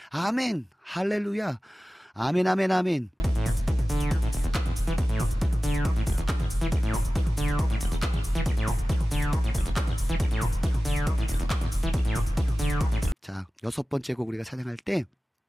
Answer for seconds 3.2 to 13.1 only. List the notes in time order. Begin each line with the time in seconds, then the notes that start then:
3.24 E2, kick, closed hi-hat, ride, shaker
3.35 A2, closed hi-hat, shaker
3.46 E1 B2, mid tom, open hi-hat, shaker
3.57 E1, closed hi-hat, shaker
3.68 E3, kick, closed hi-hat, ride, shaker
3.79 closed hi-hat, mid tom, shaker
3.89 E1 D3, open hi-hat, shaker
4.00 E1, closed hi-hat, shaker
4.11 E3, kick, closed hi-hat, ride, shaker
4.22 A2, closed hi-hat, shaker
4.33 E1, open hi-hat, shaker
4.44 E1 E2, closed hi-hat, shaker
4.55 kick, clap, closed hi-hat, ride, shaker
4.66 E2, closed hi-hat, mid tom, shaker
4.76 E1, open hi-hat, shaker
4.87 E1 E3, closed hi-hat, shaker
4.98 E2, kick, closed hi-hat, ride, shaker
5.09 A2, closed hi-hat, shaker
5.20 E1 B2, mid tom, open hi-hat, shaker
5.31 E1, closed hi-hat, shaker
5.41 E3, kick, closed hi-hat, ride, shaker
5.53 closed hi-hat, mid tom, shaker
5.63 E1 D3, open hi-hat, shaker
5.74 E1, closed hi-hat, shaker
5.85 E3, kick, closed hi-hat, ride, shaker
5.96 A2, closed hi-hat, shaker
6.07 E1, kick, open hi-hat, shaker
6.18 E1 E2, closed hi-hat, shaker
6.29 kick, clap, closed hi-hat, ride, shaker
6.40 E2, closed hi-hat, mid tom, shaker
6.50 E1, open hi-hat, shaker
6.61 E1 E3, closed hi-hat, shaker
6.72 E2, kick, closed hi-hat, ride, shaker
6.83 A2, closed hi-hat, shaker
6.94 E1 B2, mid tom, open hi-hat, shaker
7.05 E1, closed hi-hat, shaker
7.15 E3, kick, closed hi-hat, ride, shaker
7.27 closed hi-hat, mid tom, shaker
7.37 E1 D3, open hi-hat, shaker
7.48 E1, closed hi-hat, shaker
7.59 E3, kick, closed hi-hat, ride, shaker
7.70 A2, closed hi-hat, shaker
7.81 E1, open hi-hat, shaker
7.92 E1 E2, closed hi-hat, shaker
8.02 kick, clap, closed hi-hat, ride, shaker
8.13 E2, closed hi-hat, mid tom, shaker
8.24 E1, open hi-hat, shaker
8.35 E1 E3, closed hi-hat, shaker
8.46 E2, kick, closed hi-hat, ride, shaker
8.57 A2, closed hi-hat, shaker
8.68 E1 B2, mid tom, open hi-hat, shaker
8.79 E1, closed hi-hat, shaker
8.89 E3, kick, closed hi-hat, ride, shaker
9.00 closed hi-hat, mid tom, shaker
9.11 E1 D3, open hi-hat, shaker
9.22 E1, closed hi-hat, shaker
9.33 E3, kick, closed hi-hat, ride, shaker
9.44 A2, closed hi-hat, shaker
9.55 E1, kick, open hi-hat, shaker
9.66 E1 E2, closed hi-hat, shaker
9.76 kick, clap, closed hi-hat, ride, shaker
9.87 E2, closed hi-hat, mid tom, shaker
9.98 E1, open hi-hat, shaker
10.09 E1 E3, closed hi-hat, shaker
10.20 E2, kick, closed hi-hat, ride, shaker
10.31 A2, closed hi-hat, shaker
10.42 E1 B2, mid tom, open hi-hat, shaker
10.53 E1, closed hi-hat, shaker
10.63 E3, kick, closed hi-hat, ride, shaker
10.74 closed hi-hat, mid tom, shaker
10.85 E1 D3, open hi-hat, shaker
10.96 E1, closed hi-hat, shaker
11.07 E3, kick, closed hi-hat, ride, shaker
11.18 A2, closed hi-hat, shaker
11.29 E1, open hi-hat, shaker
11.40 E1 E2, closed hi-hat, shaker
11.50 kick, clap, closed hi-hat, ride, shaker
11.61 E2, closed hi-hat, mid tom, shaker
11.72 E1, open hi-hat, shaker
11.83 E1 E3, closed hi-hat, shaker
11.94 E2, kick, closed hi-hat, ride, shaker
12.05 A2, closed hi-hat, shaker
12.15 E1 B2, mid tom, open hi-hat, shaker
12.26 E1, closed hi-hat, shaker
12.37 E3, kick, closed hi-hat, ride, shaker
12.48 closed hi-hat, mid tom, shaker
12.59 E1 D3, open hi-hat, shaker
12.70 E1, closed hi-hat, shaker
12.81 E3, kick, closed hi-hat, ride, shaker
12.92 A2, closed hi-hat, shaker
13.02 E1, kick, open hi-hat, shaker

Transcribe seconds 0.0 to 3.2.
아멘. 할렐루야. 아멘 아멘 아멘.